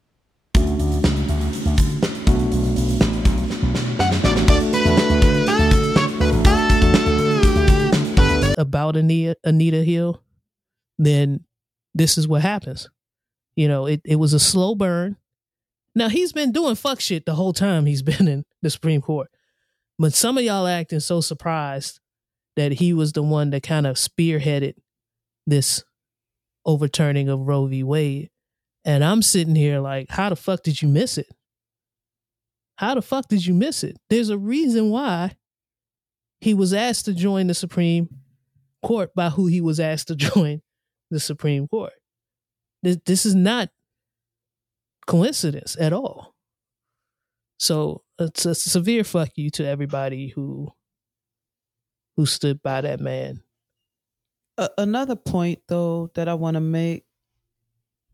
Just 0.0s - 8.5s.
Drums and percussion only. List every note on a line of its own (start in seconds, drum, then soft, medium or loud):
0.55 kick medium
0.55 closed hi-hat medium
0.67 closed hi-hat soft
0.80 closed hi-hat medium
0.92 closed hi-hat soft
1.04 snare loud
1.17 closed hi-hat soft
1.29 closed hi-hat medium
1.41 closed hi-hat soft
1.53 closed hi-hat medium
1.66 closed hi-hat soft
1.78 kick medium
1.78 closed hi-hat medium
1.90 closed hi-hat soft
2.03 snare medium
2.15 closed hi-hat soft
2.27 kick medium
2.27 closed hi-hat medium
2.39 closed hi-hat soft
2.52 closed hi-hat medium
2.64 closed hi-hat soft
2.76 closed hi-hat medium
2.89 closed hi-hat medium
3.01 snare loud
3.13 closed hi-hat soft
3.25 kick medium
3.25 closed hi-hat medium
3.38 closed hi-hat soft
3.50 snare soft
3.75 snare medium
3.99 snare medium
4.11 snare medium
4.24 snare medium
4.36 snare medium
4.48 kick loud
4.48 crash medium
4.60 closed hi-hat medium
4.73 closed hi-hat medium
4.85 closed hi-hat medium
4.97 snare loud
5.10 closed hi-hat soft
5.22 kick medium
5.22 closed hi-hat medium
5.34 closed hi-hat soft
5.47 closed hi-hat medium
5.59 closed hi-hat soft
5.71 kick medium
5.71 closed hi-hat medium
5.83 closed hi-hat soft
5.96 snare loud
6.08 closed hi-hat medium
6.21 open hi-hat medium
6.33 closed hi-hat medium
6.45 kick loud
6.45 closed hi-hat medium
6.57 closed hi-hat medium
6.69 kick medium
6.69 closed hi-hat medium
6.82 kick medium
6.82 closed hi-hat medium
6.94 snare loud
7.06 closed hi-hat medium
7.18 closed hi-hat medium
7.31 closed hi-hat soft
7.43 kick medium
7.43 closed hi-hat medium
7.55 closed hi-hat medium
7.67 kick medium
7.67 closed hi-hat medium
7.80 closed hi-hat soft
7.93 snare loud
8.05 closed hi-hat medium
8.17 kick loud
8.17 open hi-hat medium
8.29 closed hi-hat medium
8.42 closed hi-hat medium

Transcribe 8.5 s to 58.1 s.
about Anita Anita Hill, then this is what happens. You know, it, it was a slow burn. Now he's been doing fuck shit the whole time he's been in the Supreme Court. But some of y'all acting so surprised that he was the one that kind of spearheaded this overturning of Roe v. Wade. And I'm sitting here like, how the fuck did you miss it? How the fuck did you miss it? There's a reason why he was asked to join the Supreme Court by who he was asked to join the Supreme Court. This, this is not coincidence at all. So it's a severe fuck you to everybody who who stood by that man. A- another point though that I want to make